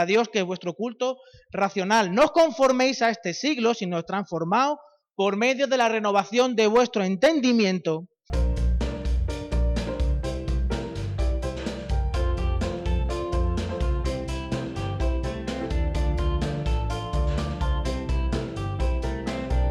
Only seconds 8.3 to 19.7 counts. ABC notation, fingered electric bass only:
X:1
M:4/4
L:1/16
Q:1/4=126
K:Cmix
V:1 name="Fingered electric bass" clef=bass
B,,,2 B,,,2 C,,3 F,,, z2 B,,,4 _D,,2 | C,,2 C,,2 C,2 G,,,2 z2 C,,4 _G,,,2 | F,,,2 F,,,3 z F,, C,, z2 F,,4 _D,,2 | C,,2 C,,2 C,2 G,,,2 z2 C,,4 _E,,2 |
D,,2 D,,2 D,2 A,,,4 D,,4 _D,,2 | C,,2 C,,2 C,2 G,,,2 z2 C,,4 =B,,,2 |]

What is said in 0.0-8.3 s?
a Dios, que es vuestro culto racional. No os conforméis a este siglo, sino transformaos por medio de la renovación de vuestro entendimiento